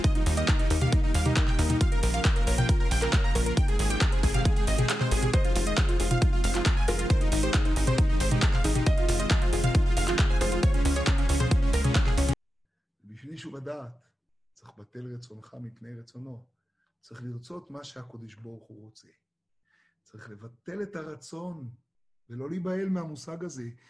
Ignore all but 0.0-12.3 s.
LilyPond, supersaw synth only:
\new Staff \with { instrumentName = "Supersaw synth" } { \time 4/4 \key f \minor \tempo 4 = 136 ees''16 ees'16 ees'16 ees''16 ees'16 ees'16 ees'16 f''16 ees'16 ees'16 f''16 ees'16 ees'16 g''16 ees'16 ees'16 | f''16 bes'16 bes'16 f''16 bes'16 bes'16 bes'16 g''16 bes'16 bes'16 g''16 bes'16 bes'16 bes''16 bes'16 bes'16 | g''16 aes'16 aes'16 g''16 aes'16 aes'16 aes'16 f''16 aes'16 aes'16 ees''16 aes'16 aes'16 c''16 aes'16 aes'16 | ees''16 f'16 f'16 ees''16 f'16 f'16 f'16 f''16 f'16 f'16 f''16 f'16 f'16 aes''16 f'16 f'16 |
c''16 ees'16 ees'16 c''16 ees'16 ees'16 ees'16 c''16 ees'16 ees'16 c''16 ees'16 ees'16 f''16 ees'16 ees'16 | ees''16 f'16 f'16 ees''16 f'16 f'16 f'16 f''16 f'16 f'16 f''16 f'16 f'16 aes''16 f'16 f'16 | des''16 des'16 des'16 des''16 des'16 des'16 des'16 c''16 des'16 des'16 bes'16 des'16 des'16 aes'16 des'16 des'16 | }